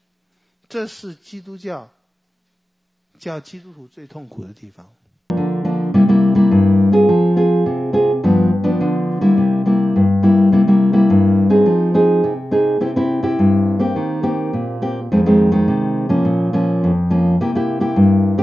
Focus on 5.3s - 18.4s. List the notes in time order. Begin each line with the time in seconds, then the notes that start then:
Already playing: F3 A#3 D4
5.37 D3
5.65 F3 A#3 D4
5.94 C3 G3 A#3 E4
6.09 G3 A#3 E4
6.35 G3 A#3 E4
6.51 G2
6.92 C4 F4 G#4
7.09 F3
7.36 C4 F4 G#4
7.66 C3
7.93 C4 F4 G#4
8.24 G2 F3 B3 D4
8.64 F3 B3 D4
8.81 D3
9.21 G3 A#3 E4
9.38 C3
9.66 G3 A#3 E4
9.96 G2
10.23 G3 A#3 E4
10.52 C3 G3 A#3 E4
10.68 G3 A#3 E4
10.93 G3 A#3 E4
11.10 G2
11.50 C4 D#4 G#4
11.66 F3
11.94 C4 D#4 G#4
12.24 C3
12.51 C4 D#4 G#4
12.81 C3 C4 E4 G4
12.96 C4 E4 G4
13.23 C4 E4 G4
13.39 G2
13.79 A#3 C4 G4
13.96 D#3
14.23 A#3 C4 G4
14.53 A#2
14.82 A#3 C4 G4
15.12 F2 D#3 G#3 C4
15.26 D#3 G#3 C4
15.52 D#3 G#3 C4
15.68 C3
16.09 F3 A#3 C#4
16.25 A#2
16.53 F3 A#3 C#4
16.84 F2
17.10 F3 A#3 C#4
17.41 C3 A#3 E4 G4
17.55 A#3 E4 G4
17.80 A#3 E4 G4
17.96 G2
18.38 G#3 C4 G4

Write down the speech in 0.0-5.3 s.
这是基督教叫基督徒最痛苦的地方。